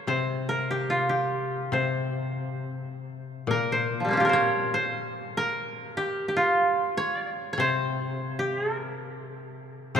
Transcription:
0.00 0.34 A#4 medium
0.00 0.14 C#5 medium
0.07 1.71 C3 soft
0.07 1.73 C5 medium
0.49 2.33 A#4 medium
0.71 1.09 G4 soft
0.90 3.09 F4 medium
1.09 3.13 G4 medium
1.72 4.31 C3 soft
1.72 3.45 C5 soft
3.47 5.96 A#2 soft
3.47 4.24 A#4 medium
3.72 4.29 C5 medium
4.00 4.26 F3 soft
4.05 4.23 G3 soft
4.05 6.87 A#3 soft
4.11 4.39 C4 soft
4.11 4.35 C#4 soft
4.17 6.36 F4 soft
4.17 5.97 G4 soft
4.25 5.37 A#4 soft
4.29 4.74 C5 soft
4.29 4.80 C#5 medium
4.74 6.46 C5 medium
5.37 7.21 A#4 medium
5.97 6.28 G4 medium
6.28 8.32 G4 soft
6.37 8.55 F4 medium
6.97 7.53 C#5 medium
7.53 7.66 C#5 medium
7.58 9.94 C3 soft
7.58 9.31 C5 medium
8.39 8.75 G4 medium
8.75 10.00 A#4 medium
9.95 10.00 C3 medium
9.95 10.00 C5 medium

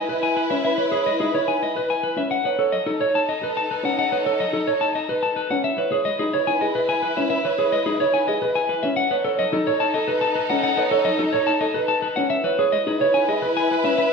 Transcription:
0.00 2.13 E4 medium
0.00 2.13 B4 medium
0.00 0.13 D#5 medium
0.08 0.27 B4 medium
0.23 0.41 G#5 medium
0.37 0.55 B4 medium
0.50 0.68 C#4 medium
0.50 0.63 E5 medium
0.65 0.82 E5 medium
0.78 0.96 B4 medium
0.78 0.90 C#5 medium
0.92 1.10 G#4 medium
0.92 1.10 C#5 medium
1.06 1.24 D#5 medium
1.20 1.38 D#4 medium
1.20 1.38 G#4 medium
1.34 1.52 C#5 medium
1.48 1.66 G#5 medium
1.63 1.80 D#5 medium
1.75 1.93 B4 medium
1.75 1.94 B4 medium
1.90 2.08 G#5 medium
2.03 2.21 B4 medium
2.16 2.35 C#4 medium
2.16 2.31 E5 medium
2.31 5.46 D#4 medium
2.31 5.46 A4 medium
2.31 2.49 F#5 medium
2.45 2.63 B4 medium
2.45 2.57 C#5 medium
2.59 2.77 A4 medium
2.59 2.77 C#5 medium
2.72 2.91 D#5 medium
2.86 3.05 D#4 medium
2.86 3.05 A4 medium
3.00 3.18 C#5 medium
3.00 3.19 C#5 medium
3.15 3.33 A5 medium
3.29 3.46 D#5 medium
3.42 3.60 B4 medium
3.42 3.61 B4 medium
3.57 3.74 A5 medium
3.71 3.88 B4 medium
3.83 4.02 C#4 medium
3.83 3.97 F#5 medium
3.99 4.16 F#5 medium
4.11 4.26 B4 medium
4.11 4.23 C#5 medium
4.25 4.44 A4 medium
4.25 4.43 C#5 medium
4.40 4.58 D#5 medium
4.53 4.71 D#4 medium
4.53 4.71 A4 medium
4.67 4.85 C#5 medium
4.81 4.99 A5 medium
4.95 5.13 D#5 medium
5.09 5.27 B4 medium
5.23 5.41 A5 medium
5.36 5.54 B4 medium
5.50 5.68 C#4 medium
5.50 5.64 F#5 medium
5.64 8.80 E4 medium
5.64 8.80 B4 medium
5.64 5.82 E5 medium
5.78 5.96 B4 medium
5.78 5.90 C#5 medium
5.92 6.10 G#4 medium
5.92 6.10 C#5 medium
6.05 6.24 D#5 medium
6.19 6.38 D#4 medium
6.19 6.38 G#4 medium
6.33 6.52 C#5 medium
6.47 6.66 G#5 medium
6.61 6.79 G#4 medium
6.61 6.79 D#5 medium
6.75 6.93 B4 medium
6.89 7.07 G#5 medium
7.02 7.21 B4 medium
7.17 7.35 C#4 medium
7.17 7.29 E5 medium
7.30 7.49 E5 medium
7.45 7.63 B4 medium
7.45 7.57 C#5 medium
7.58 7.77 G#4 medium
7.58 7.77 C#5 medium
7.72 7.91 D#5 medium
7.86 8.05 D#4 medium
7.86 8.04 G#4 medium
8.00 8.18 C#5 medium
8.14 8.32 G#5 medium
8.28 8.46 G#4 medium
8.28 8.46 D#5 medium
8.42 8.60 B4 medium
8.55 8.74 G#5 medium
8.69 8.88 B4 medium
8.83 9.02 C#4 medium
8.83 8.96 E5 medium
8.96 12.13 D#4 medium
8.96 12.13 A4 medium
8.96 9.15 F#5 medium
9.11 9.29 B4 medium
9.11 9.24 C#5 medium
9.24 9.43 A4 medium
9.24 9.43 C#5 medium
9.39 9.57 D#5 medium
9.53 9.71 D#4 medium
9.53 9.71 A4 medium
9.67 9.85 C#5 medium
9.80 9.99 A5 medium
9.94 10.13 A4 medium
9.94 10.13 D#5 medium
10.08 10.26 B4 medium
10.08 10.27 B4 medium
10.21 10.40 A5 medium
10.35 10.54 B4 medium
10.50 10.68 C#4 medium
10.50 10.62 F#5 medium
10.63 10.82 F#5 medium
10.77 10.91 B4 medium
10.77 10.90 C#5 medium
10.91 11.10 A4 medium
10.91 11.10 C#5 medium
11.05 11.24 D#5 medium
11.19 11.38 D#4 medium
11.19 11.38 A4 medium
11.33 11.51 C#5 medium
11.33 11.52 C#5 medium
11.47 11.65 A5 medium
11.61 11.79 A4 medium
11.61 11.79 D#5 medium
11.74 11.93 B4 medium
11.88 12.07 A5 medium
12.02 12.21 B4 medium
12.16 12.35 C#4 medium
12.16 12.30 F#5 medium
12.30 14.13 E4 medium
12.30 14.13 B4 medium
12.30 12.49 E5 loud
12.44 12.63 B4 medium
12.44 12.57 C#5 medium
12.58 12.77 G#4 medium
12.58 12.77 C#5 medium
12.72 12.91 D#5 medium
12.86 13.05 D#4 medium
12.86 13.05 G#4 medium
13.00 13.18 C#5 medium
13.00 13.19 C#5 medium
13.14 13.32 G#5 medium
13.28 13.46 G#4 medium
13.28 13.46 D#5 medium
13.42 13.60 B4 medium
13.57 13.74 G#5 medium
13.71 13.88 B4 medium
13.84 14.02 C#4 medium
13.84 13.97 E5 medium
13.98 14.13 E5 medium

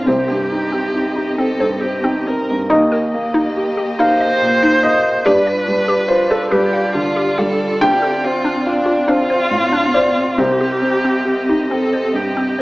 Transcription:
0.00 2.69 C4 medium
0.06 2.66 C2 soft
0.06 0.20 C4 medium
0.06 2.69 G4 soft
0.06 1.29 G4 medium
0.06 2.22 C5 medium
0.06 2.69 D#5 soft
0.28 0.64 G2 soft
0.28 0.41 G4 medium
0.52 0.86 D#4 soft
0.72 0.85 C4 medium
0.72 1.08 G4 soft
0.95 1.30 D#4 soft
1.15 1.29 D#4 medium
1.15 1.51 G4 soft
1.38 1.51 C4 medium
1.38 1.73 C4 soft
1.38 1.82 A4 medium
1.60 1.95 G2 soft
1.60 1.73 C5 medium
1.81 2.18 C4 soft
1.81 2.28 G4 soft
2.04 2.17 C4 medium
2.04 2.39 D#4 soft
2.26 2.61 C4 soft
2.26 2.70 A#4 soft
2.26 2.40 C5 medium
2.51 2.71 G2 soft
2.70 5.23 D#2 medium
2.70 5.22 A#3 medium
2.70 2.83 D#4 medium
2.70 5.22 G4 medium
2.70 3.95 D#5 medium
2.70 5.22 D#5 medium
2.92 3.04 A#4 medium
3.14 3.82 A#3 soft
3.34 3.47 D#4 medium
3.57 4.25 G4 medium
3.77 3.90 G4 medium
3.98 4.67 A#3 soft
3.98 4.12 D#4 medium
3.98 5.27 C5 medium
3.98 4.80 F5 medium
4.20 4.33 D#5 medium
4.41 5.09 A#2 soft
4.63 4.75 D#4 medium
4.83 5.26 A#3 soft
4.83 5.22 D#5 medium
4.83 4.96 D#5 medium
5.25 7.78 G2 medium
5.25 7.82 D4 medium
5.25 10.38 F4 medium
5.25 5.38 G4 medium
5.25 6.50 B4 medium
5.25 6.06 D5 medium
5.25 10.39 D5 medium
5.47 5.59 D5 medium
5.68 6.35 G3 soft
5.88 6.01 G4 medium
6.08 6.77 F4 medium
6.08 6.28 C5 medium
6.30 6.50 A4 medium
6.30 6.43 B4 medium
6.50 7.21 G3 soft
6.50 6.94 G4 medium
6.50 6.64 G4 medium
6.50 7.77 B4 medium
6.73 6.86 F5 medium
6.93 7.64 D3 soft
6.93 7.39 F4 medium
7.16 7.29 G4 medium
7.38 7.82 G3 soft
7.38 7.83 A4 medium
7.38 7.51 F5 medium
7.81 10.35 D2 medium
7.81 12.61 C4 medium
7.81 7.94 D4 medium
7.81 8.26 G4 medium
7.81 9.04 G5 loud
8.02 8.15 A4 medium
8.24 8.91 C4 medium
8.24 8.69 F4 medium
8.44 8.57 D4 medium
8.66 9.11 D4 medium
8.66 9.34 F4 medium
8.86 8.99 F4 medium
9.08 9.77 C4 medium
9.08 9.21 D4 medium
9.08 10.40 F4 medium
9.08 9.91 F5 medium
9.30 9.43 C5 medium
9.51 10.21 A2 soft
9.72 9.86 D4 medium
9.94 10.38 C4 soft
9.94 10.08 C5 medium
9.94 10.35 D5 medium
10.38 12.61 C2 medium
10.38 10.52 C4 medium
10.38 11.63 G4 medium
10.38 12.61 G4 medium
10.38 12.55 C5 medium
10.38 12.61 D#5 medium
10.61 10.74 G4 medium
10.82 11.53 C4 soft
11.04 11.18 C4 medium
11.25 11.97 G4 soft
11.49 11.63 D#4 medium
11.70 12.41 C4 soft
11.70 11.84 C4 medium
11.70 12.16 A4 medium
11.93 12.06 C5 medium
12.13 12.61 G2 soft
12.13 12.61 G4 soft
12.37 12.50 C4 medium

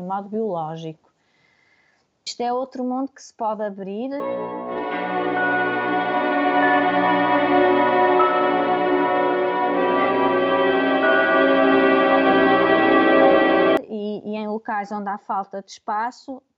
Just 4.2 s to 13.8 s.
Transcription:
4.20 4.48 B1 soft
4.20 4.68 B1 medium
4.20 4.47 B2 soft
4.20 4.72 A4 soft
4.20 4.40 C#5 soft
4.20 4.68 A5 soft
4.20 4.68 B5 soft
4.20 4.72 C#6 soft
4.20 4.68 A6 soft
4.71 9.73 B1 medium
4.71 9.73 B1 soft
4.71 9.73 B2 soft
4.71 9.73 F#3 soft
4.71 9.73 D4 soft
4.71 9.73 F#4 soft
4.71 9.73 F#5 soft
4.71 9.73 B5 soft
4.71 9.42 D6 soft
4.71 7.78 D#6 soft
4.71 taiko soft
5.37 7.22 F#6 soft
6.62 8.48 A6 soft
7.78 8.79 E6 soft
8.19 10.04 E6 soft
9.77 13.77 B1 soft
9.77 13.77 B1 medium
9.77 13.77 B2 soft
9.77 13.77 G3 soft
9.77 13.77 C#4 soft
9.77 13.77 E4 soft
9.77 13.77 G4 soft
9.77 13.77 C#5 soft
9.77 13.77 E5 soft
9.77 13.77 G6 soft
9.77 taiko soft
10.41 13.77 G#6 soft
10.71 taiko soft
11.03 12.86 E5 soft
11.03 12.86 F#6 soft
12.28 taiko medium
12.74 taiko medium
13.21 taiko medium

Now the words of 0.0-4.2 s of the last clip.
modo biológico. Isto é outro mundo que se pode abrir